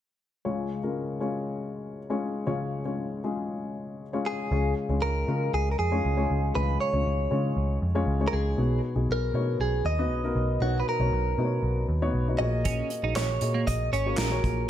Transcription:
0.45 C#2 C#3 G#3 C#4 F4 C#5
0.83 G#3 C#4 F4 A#4
1.20 G#3 C#4 F4 C#5
2.10 G#3 C#4 F4 C#5
2.46 C#2 C#3 G#3 C#4 F4 C#5
2.85 G#3 C#4 F4 C#5
3.24 G#3 C#4 F4 G#4
4.13 G#3 C#4 F4 C#5
4.26 G#4
4.51 C#2 C#3 G#3 C#4 F4 C#5
4.89 C#2 G#3 C#4 F4 C#5
5.02 C#2 A#4
5.27 C#3 G#3 C#4 F4 A#4
5.54 C#2 G#4
5.71 A#4
5.79 F2 G#4
5.92 G#3 C#4 F4 C#5
6.05 C#2
6.17 G#3 C#4 F4 C#5
6.30 C#2
6.55 C#2 C#3 G#3 C#4 F4 G#4 B4
6.80 C#5
6.93 C#2 G#3 C#4 F4 C#5
7.06 C#2
7.30 C#3 G#3 C#4 F4 C#5
7.57 C#2
7.82 F2
7.95 G#3 C#4 F4 C#5
8.06 C#2
8.20 G#3 C#4 F4 C#5
8.28 A#4
8.33 C#2 G#4
8.57 B1 B2 B3 D#4 F#4 C#5
8.95 B1 B3 D#4 F#4 G#4
9.09 B1 A#4
9.34 B2 B3 D#4 F#4 C#5
9.60 B1 G#4
9.85 D#2 D#5
9.99 B3 D#4 F#4 D#5
10.10 B1
10.24 B3 D#4 F#4 A#4
10.36 B1
10.61 B1 B2 B3 D#4 F#4 C#5
10.80 B4
10.89 A#4
11.00 B1 B3 D#4 F#4 C#5
11.12 B1
11.38 B2 B3 D#4 F#4 B4
11.45 C#5
11.63 B1
11.89 D#2
12.02 B3 D#4 F#4 C#5
12.13 B1
12.28 B3 D#4 F#4 C#5
12.39 A#1 A#2 A#3 F#4 G#4 C#5 D#5
12.65 C#4, kick, closed hi-hat
12.90 closed hi-hat
13.03 A#1 A#3 D#4 F#4 G#4 D#5
13.16 A#1 C#4 C#5, snare, clap, closed hi-hat
13.41 A#2 A#3 F#4 G#4 D#5, closed hi-hat
13.54 A#3
13.67 A#1 D#5, kick, closed hi-hat
13.92 G#1 C#4 C#5, closed hi-hat
14.06 A#3 F#4 G#4 C#5
14.18 A#1 A#4, snare, clap, closed hi-hat
14.31 A#3 F#4 G#4 C#5
14.44 A#1 A#2, kick, closed hi-hat

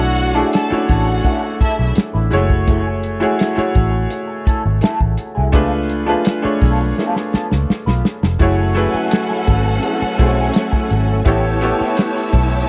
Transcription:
Already playing: B1 A3 D4 E4 F#4 C#5 F#5
0.17 muted clean electric guitar stroke, closed hi-hat
0.34 A3 D4 E4 F#4 G#4 A4
0.53 A4 A5, muted clean electric guitar stroke, snare, closed hi-hat
0.70 A3 C#4 E4 F#4 C#5, muted clean electric guitar stroke, muted fingered electric bass stroke
0.77 D4
0.88 A1 D4 E4 F#4 A4 F#5, kick, closed hi-hat
1.06 muted clean electric guitar stroke
1.24 D4 E4 A4, kick, closed hi-hat
1.42 muted clean electric guitar stroke
1.60 D4 E4 A4 E5, muted fingered electric bass stroke, kick, closed hi-hat
1.78 B1, muted clean electric guitar stroke
1.95 muted clean electric guitar stroke, muted fingered electric bass stroke, snare, closed hi-hat
2.14 A1 D4 E4 B4
2.30 F#1 G#3 E4 F#4 G#4 C#5, muted clean electric guitar stroke, closed hi-hat
2.37 A3
2.49 muted clean electric guitar stroke, kick
2.67 A3 E4 G#4, kick, closed hi-hat
3.03 muted clean electric guitar stroke, closed hi-hat
3.20 A3 E4 F#4 G#4 C#5
3.38 A3 E4 G#4, snare, closed hi-hat
3.56 A3 E4 F#4 G#4 C#5, muted clean electric guitar stroke, muted fingered electric bass stroke, snare
3.74 A1 A3 E4 G#4, kick, closed hi-hat
3.92 muted clean electric guitar stroke
4.10 muted clean electric guitar stroke, closed hi-hat
4.28 muted clean electric guitar stroke
4.45 A3 E4 A4, muted fingered electric bass stroke, kick, closed hi-hat
4.64 G#1, muted clean electric guitar stroke
4.81 A3 E4 A4, snare, closed hi-hat
5.01 A1, kick
5.17 muted clean electric guitar stroke, closed hi-hat
5.35 C2 A3 E4 G#4
5.52 C#2 A3 B3 D4 F4 G#4 A4 B4, kick, closed hi-hat
5.89 muted clean electric guitar stroke, closed hi-hat
6.06 A3 B3 D4 F4 G#4 A4 B4
6.25 muted clean electric guitar stroke, snare, closed hi-hat
6.42 A3 D4 F4 G#4 C#5, muted clean electric guitar stroke, muted fingered electric bass stroke
6.61 B1 B3 F4 A4, kick, open hi-hat
6.79 muted clean electric guitar stroke
6.97 B3 F4 A4, snare
7.15 muted clean electric guitar stroke, snare
7.32 B3 F4 A4, muted fingered electric bass stroke, snare
7.50 C#2, muted clean electric guitar stroke, snare
7.69 muted clean electric guitar stroke, muted fingered electric bass stroke, snare
7.86 B1 B3 F4 B4, snare
8.05 muted clean electric guitar stroke, snare
8.23 F1, muted clean electric guitar stroke, snare
8.39 F#1 F#3 A3 C#4 E4 F#4 G#4 A4 C#5 F#5 G#5, kick, closed hi-hat
8.75 A3 E4 F#4 G#4 B4, closed hi-hat
8.94 A3 E4 G#4, muted fingered electric bass stroke
9.11 muted clean electric guitar stroke, snare, closed hi-hat
9.29 A3 E4 G#4, snare
9.47 G#1, muted clean electric guitar stroke, kick, closed hi-hat
9.65 muted clean electric guitar stroke
9.83 A3 E4 G#4, closed hi-hat
10.02 muted fingered electric bass stroke
10.18 B1 A3 E4 F#4 G#4 C5, muted clean electric guitar stroke, kick, closed hi-hat
10.27 C#5
10.36 A3 E4 G#4
10.53 muted clean electric guitar stroke, snare, closed hi-hat
10.72 A3 E4 G#4, kick
10.90 G#1, muted clean electric guitar stroke, closed hi-hat
11.07 muted clean electric guitar stroke
11.24 A1 A3 B3 E4 G4 A4 C#5 A5, kick, closed hi-hat
11.61 B3 E4 G4 A4 C#5, muted clean electric guitar stroke, closed hi-hat
11.79 E4 G4 C#5, muted fingered electric bass stroke
11.97 muted clean electric guitar stroke, snare, closed hi-hat
12.15 E4 G4 C#5
12.32 B1, muted clean electric guitar stroke, kick, closed hi-hat
12.51 muted clean electric guitar stroke

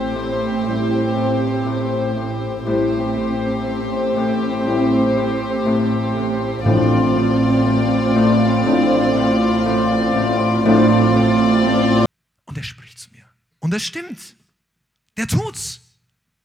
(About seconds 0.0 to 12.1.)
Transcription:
Already playing: A1 A2 A3 C4 G4 C5 G6
0.15 A2
0.65 A2 G3 C4 E4
1.16 A2
1.66 A2
2.17 A2
2.65 A1 A2 G3 C4 E4 G4 C5
3.16 A2
3.67 A3
4.16 A2
4.65 A2 G3 C4 E4
5.17 A2
5.66 A2
6.16 A2
6.65 A1 A2 F3 C4 D4 F4 D5
7.16 A2
7.66 A3
8.16 A2
8.66 A2 F3 C4 D4
9.15 A2
9.66 A2
10.16 A2
10.65 A1 A2 F3 C4 D4 F4 D5
11.16 A2
11.66 A3

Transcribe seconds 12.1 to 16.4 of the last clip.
und er spricht zu mir. Und das stimmt. Der tut's.